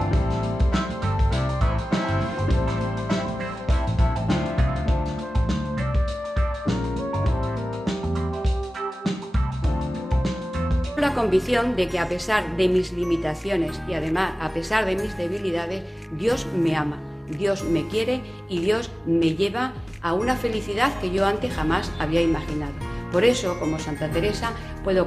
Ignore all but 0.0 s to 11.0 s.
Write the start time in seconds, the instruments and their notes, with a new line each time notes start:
Already playing: horn section D3 C4 F4, grand piano E3 C4 D4 A4, string section A4 C6
0.00 clean electric guitar E3 C4 D4 A4, closed hi-hat
0.11 fingered electric bass A1, grand piano G3 C4 E4, clean electric guitar G3 C4 E4 A4, string section G5, kick, closed hi-hat
0.16 grand piano A4
0.30 snare, closed hi-hat
0.43 closed hi-hat, high conga
0.60 muted clean electric guitar stroke, kick, closed hi-hat
0.72 horn section C3 A3 E4, flugelhorn C5, muted clean electric guitar stroke, snare, muted conga
0.90 closed hi-hat, high conga, low conga
1.02 fingered electric bass G1, clean electric guitar G3 C4 E4 A4, flugelhorn A4, closed hi-hat, low conga
1.19 muted clean electric guitar stroke, kick, closed hi-hat
1.31 fingered electric bass C2, horn section C3 A3 E4, flugelhorn D5, muted clean electric guitar stroke, closed hi-hat, muted conga
1.49 muted clean electric guitar stroke, closed hi-hat
1.61 fingered electric bass A1, horn section C3 A3 E4, clean electric guitar G3 C4 E4 A4, flugelhorn C5, kick, closed hi-hat, muted conga
1.78 muted clean electric guitar stroke, closed hi-hat
1.91 horn section C3 A3 E4, clean electric guitar F#3 B3 D#4 G#4, muted fingered electric bass stroke, snare, high conga
2.03 clean electric guitar G3 C4 E4 A4
2.08 fingered electric bass G1, closed hi-hat
2.20 muted clean electric guitar stroke, open hi-hat, muted conga, high conga, low conga
2.38 fingered electric bass G1, muted clean electric guitar stroke, closed hi-hat
2.48 fingered electric bass A1, grand piano G3 C4 E4, muted clean electric guitar stroke, kick, closed hi-hat
2.53 grand piano A4
2.67 clean electric guitar G3 C4 E4 A4, snare, closed hi-hat
2.80 muted clean electric guitar stroke, closed hi-hat, muted conga, high conga
2.97 muted clean electric guitar stroke, closed hi-hat
3.10 horn section C3 A3 E4, clean electric guitar G3 C4 E4 C5, snare, muted conga
3.26 muted clean electric guitar stroke, closed hi-hat, high conga, low conga
3.39 clean electric guitar G3 C4 E4 C5, open hi-hat, muted conga, low conga
3.56 muted clean electric guitar stroke, closed hi-hat
3.69 horn section C3 A3 E4, clean electric guitar G3 C4 E4 A4, kick, closed hi-hat, muted conga
3.87 fingered electric bass A1, closed hi-hat
3.99 fingered electric bass A#1, horn section C3 A3 E4, grand piano A5, muted clean electric guitar stroke, kick, closed hi-hat, muted conga
4.16 fingered electric bass A1, clean electric guitar G3 C4 E4 A4, closed hi-hat
4.28 fingered electric bass D2, horn section C3 A3 F4, grand piano F3 D4 E4 C5 G5, string section F3 E5, snare, muted conga, high conga
4.46 muted clean electric guitar stroke, closed hi-hat
4.58 fingered electric bass C2, clean electric guitar F3 C4 E4 A4, grand piano F5, kick, closed hi-hat, muted conga, high conga, low conga
4.75 fingered electric bass D2, muted clean electric guitar stroke, closed hi-hat
4.85 fingered electric bass D2, clean electric guitar F3 C4 D4, grand piano A3 D4 F4, kick, closed hi-hat
4.90 clean electric guitar A4, grand piano C5
5.06 snare, closed hi-hat
5.17 muted clean electric guitar stroke, closed hi-hat, high conga
5.22 flugelhorn C5
5.35 fingered electric bass A1, clean electric guitar F3 C4 D4 A4, kick, closed hi-hat
5.47 fingered electric bass D2, muted clean electric guitar stroke, snare, muted conga
5.64 closed hi-hat, high conga
5.77 fingered electric bass C2, clean electric guitar F3 C4 D4 A4, flugelhorn D5, closed hi-hat, muted conga, low conga
5.95 muted clean electric guitar stroke, kick, closed hi-hat
6.07 closed hi-hat, muted conga
6.24 muted clean electric guitar stroke, closed hi-hat
6.36 clean electric guitar F3 C4 D4 A4, kick, closed hi-hat
6.54 muted clean electric guitar stroke, closed hi-hat
6.65 fingered electric bass A#1, grand piano G#3 C#4 F4 A#4, flugelhorn A#4, muted clean electric guitar stroke, snare, muted conga, high conga
6.84 muted clean electric guitar stroke, closed hi-hat
6.96 flugelhorn C#5, closed hi-hat, muted conga, high conga, low conga
7.13 fingered electric bass G1, clean electric guitar G#3 C#4 F4 A#4, closed hi-hat
7.24 fingered electric bass A1, grand piano G3 C4 E4, clean electric guitar G3 C4 E4 A4, kick, closed hi-hat, muted conga
7.29 grand piano A4, flugelhorn C5
7.43 closed hi-hat
7.56 flugelhorn A#4, closed hi-hat, muted conga, high conga
7.73 muted clean electric guitar stroke, closed hi-hat
7.86 flugelhorn G4, muted clean electric guitar stroke, muted fingered electric bass stroke, snare, muted conga
8.03 fingered electric bass E2, muted clean electric guitar stroke, closed hi-hat, high conga
8.15 clean electric guitar G3 C4 E4 C5, closed hi-hat, low conga
8.33 clean electric guitar G3 C4 E4 C5, closed hi-hat
8.45 muted clean electric guitar stroke, kick, closed hi-hat
8.63 closed hi-hat
8.74 clean electric guitar G3 C4 E4 A4, closed hi-hat
8.92 muted clean electric guitar stroke, closed hi-hat
9.05 muted clean electric guitar stroke, snare, high conga
9.22 muted clean electric guitar stroke, closed hi-hat
9.34 fingered electric bass C2, clean electric guitar G3 C4 E4 A4, kick, closed hi-hat, muted conga, high conga, low conga
9.52 muted clean electric guitar stroke, closed hi-hat
9.62 fingered electric bass D2, grand piano E3 C4 D4, clean electric guitar A3 C4 F4, kick, closed hi-hat, muted conga
9.66 grand piano F3 A4, clean electric guitar A4
9.81 muted clean electric guitar stroke, closed hi-hat
9.94 flugelhorn C5, muted clean electric guitar stroke, closed hi-hat, high conga
10.11 fingered electric bass C2, clean electric guitar A3 C4 F4 A4, kick, closed hi-hat
10.24 muted clean electric guitar stroke, snare, muted conga
10.41 closed hi-hat, high conga
10.53 fingered electric bass E2, clean electric guitar A3 C4 F4 A4, closed hi-hat, muted conga, low conga
10.71 muted clean electric guitar stroke, kick, closed hi-hat
10.84 flugelhorn D5, closed hi-hat, muted conga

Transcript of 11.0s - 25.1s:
la convicción de que a pesar de mis limitaciones y además a pesar de mis debilidades, Dios me ama, Dios me quiere y Dios me lleva a una felicidad que yo antes jamás había imaginado. Por eso, como Santa Teresa, puedo